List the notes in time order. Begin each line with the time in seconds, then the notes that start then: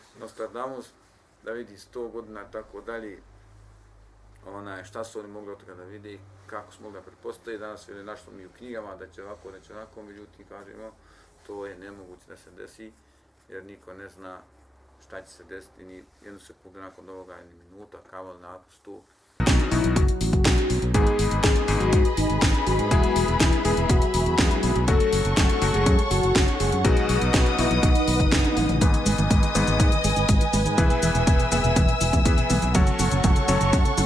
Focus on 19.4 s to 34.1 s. Already playing: B2 F#3 B3 D#4 F#4
19.47 B1 D#4, kick, snare, closed hi-hat
19.59 closed hi-hat
19.71 B1 B2 F#3 B3 D#4 E4 F#4, open hi-hat
19.84 B1, closed hi-hat
19.96 F#1 F#4, kick, closed hi-hat
20.08 closed hi-hat
20.21 A1, open hi-hat
20.33 F#1, kick, closed hi-hat
20.45 B1, kick, snare, closed hi-hat
20.58 closed hi-hat
20.70 B1, open hi-hat
20.82 B1, closed hi-hat
20.94 G#1 G#2 G#3 B3 D#4 G#4 B4 D#5 B5, kick, closed hi-hat
21.07 closed hi-hat
21.19 G#1, open hi-hat
21.31 G#1, closed hi-hat
21.43 G#1 G#4, kick, snare, closed hi-hat
21.56 closed hi-hat
21.68 G#1 G#2 G#3 B3 D#4 G#4, open hi-hat
21.80 G#1 F#4, closed hi-hat
21.93 G#2, kick, closed hi-hat
22.05 closed hi-hat
22.17 G#1 D#4, open hi-hat
22.30 G#1, closed hi-hat
22.42 G#1, kick, snare, closed hi-hat
22.54 closed hi-hat
22.67 G#1 F#4, open hi-hat
22.79 G#2, closed hi-hat
22.91 E1 G#3 B3 E4 F#4 G#4 E5, kick, closed hi-hat
23.03 closed hi-hat
23.16 E1, open hi-hat
23.28 E1, closed hi-hat
23.40 E1 E4, kick, snare, closed hi-hat
23.53 closed hi-hat
23.65 E1 G#3 B3 E4 G#4, open hi-hat
23.77 E1, closed hi-hat
23.89 E1 F#4, kick, closed hi-hat
24.02 closed hi-hat
24.14 E1, open hi-hat
24.26 E2, closed hi-hat
24.38 E2 G#3 B3 E4 G#4, kick, snare, closed hi-hat
24.51 closed hi-hat
24.63 B1, open hi-hat
24.76 B1, closed hi-hat
24.88 F#1 F#3 A3 C#4 F#4 A4 C#5 F#5 C#6, kick, closed hi-hat
25.00 closed hi-hat
25.13 F#1, open hi-hat
25.25 F#1, closed hi-hat
25.37 F#1 A4, kick, snare, closed hi-hat
25.49 closed hi-hat
25.62 F#1 F#3 A3 C#4 F#4, open hi-hat
25.74 F#1 G#4, closed hi-hat
25.86 F#2, kick, closed hi-hat
25.99 closed hi-hat
26.11 F#1 F#4, open hi-hat
26.23 F#1, closed hi-hat
26.35 F#1, kick, snare, closed hi-hat
26.48 closed hi-hat
26.60 F#1 G#4, open hi-hat
26.72 F#2, closed hi-hat
26.85 B1 B2 F#3 B3 D#4 F#4 G#4 B4 D#5 D#6, kick, closed hi-hat
26.97 closed hi-hat
27.09 B1, open hi-hat
27.22 B1, closed hi-hat
27.34 B1 F#4, kick, snare, closed hi-hat
27.46 closed hi-hat
27.58 B1 B2 F#3 B3 D#4 E4 F#4, open hi-hat
27.71 B1, closed hi-hat
27.83 B1 D#4, kick, closed hi-hat
27.95 closed hi-hat
28.08 B1, open hi-hat
28.20 F#1, kick, closed hi-hat
28.32 F#1, kick, snare, closed hi-hat
28.45 closed hi-hat, high tom
28.57 A1, open hi-hat, mid tom
28.69 A1, closed hi-hat, mid tom
28.81 G#1 G#2 G#3 B3 D#4 G#4 B4 D#5 G#5 D#6, kick, closed hi-hat, mid tom, cabasa
28.94 D#3, closed hi-hat, cabasa
29.06 G#1 G#3, open hi-hat, cabasa
29.18 G#1 D#3, closed hi-hat, mid tom, cabasa
29.31 G#1 G#3, kick, closed hi-hat, cabasa
29.43 D#3, closed hi-hat, cabasa
29.55 G#1 G#2 G#3 B3 D#4 G#4 B4, open hi-hat, mid tom, cabasa
29.67 G#1 D#3, closed hi-hat, cabasa
29.80 G#2 G#3, kick, closed hi-hat, mid tom, cabasa
29.92 D#3, closed hi-hat, cabasa
30.04 G#1 G#3, open hi-hat, cabasa
30.16 G#1 D#3, closed hi-hat, cabasa
30.29 G#1 G#3, kick, closed hi-hat, cabasa
30.41 D#3, closed hi-hat, cabasa
30.53 G#1 G#3, open hi-hat, mid tom, cabasa
30.66 G#2 D#3, closed hi-hat, cabasa
30.78 E1 E3 B3 E4 G#4 B4 E5 E6, kick, closed hi-hat, mid tom, cabasa
30.90 B2, closed hi-hat, cabasa
31.03 E1 E3, open hi-hat, cabasa
31.15 E1 B2, closed hi-hat, cabasa
31.27 E1 E3, kick, closed hi-hat, cabasa
31.40 B2, closed hi-hat, cabasa
31.52 E1 E3 B3 E4 G#4 B4, open hi-hat, mid tom, cabasa
31.64 E1 B2, closed hi-hat, cabasa
31.76 E1 E3, kick, closed hi-hat, mid tom, cabasa
31.89 B2, closed hi-hat, cabasa
32.01 E1 E3, open hi-hat, cabasa
32.13 E2 B2, kick, closed hi-hat, mid tom, cabasa
32.25 E2 E3 B3 E4 G#4 B4, kick, closed hi-hat, cabasa
32.38 B2, closed hi-hat, cabasa
32.50 B1 E3, open hi-hat, mid tom, cabasa
32.62 B1 B2, closed hi-hat, cabasa
32.74 F#1 F#3 C#4 F#4 A4 C#5 F#5 C#6, kick, closed hi-hat, mid tom, cabasa
32.87 C#3, closed hi-hat, cabasa
32.99 F#1 F#3, open hi-hat, mid tom, cabasa
33.11 F#1 C#3, closed hi-hat, cabasa
33.24 F#1 F#3, kick, closed hi-hat, mid tom, cabasa
33.36 C#3, closed hi-hat, cabasa
33.48 F#1 F#3 C#4 F#4 A4 C#5, open hi-hat, mid tom, cabasa
33.61 F#1 C#3, closed hi-hat, cabasa
33.73 F#2 F#3, kick, closed hi-hat, mid tom, cabasa
33.85 C#3, closed hi-hat, cabasa
33.98 F#1 F#3, open hi-hat, mid tom, cabasa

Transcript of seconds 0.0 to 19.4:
Nostradamus, da vidi 100 godina, tako dalje, ona šta su oni mogli od toga da vide i kako smo mogli da pretpostaviti, danas ili našlo mi u knjigama da će ovako, da će onako, međutim, kažemo, to je nemoguće da se desi, jer niko ne zna šta će se desiti ni jednu sekundu nakon ovoga, ni minuta, kao nakon sto,